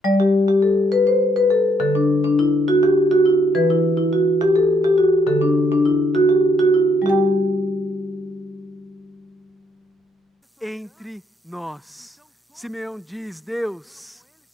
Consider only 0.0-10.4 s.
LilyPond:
\new Staff \with { instrumentName = "Marimba" } { \time 12/8 \key g \major \tempo 4. = 138 << { d''8 g'4. a'4. c''4. a'4 | a'8 d'4. e'4. g'4. e'4 | b'8 e'4. fis'4. a'4. fis'4 | a'8 d'4. e'4. g'4. e'4~ |
e'8 r1 r4. | r1. | } \\ { g4 r8 g'4 r8 b'4 r8 b'4 r8 | d4 r8 d'4 r8 fis'4 r8 fis'4 r8 | e4 r8 e'4 r8 g'4 r8 g'4 r8 | d4 r8 d'4 r8 fis'4 r8 fis'4 r8 |
<g g' g''>1.~ | <g g' g''>1. | } >> }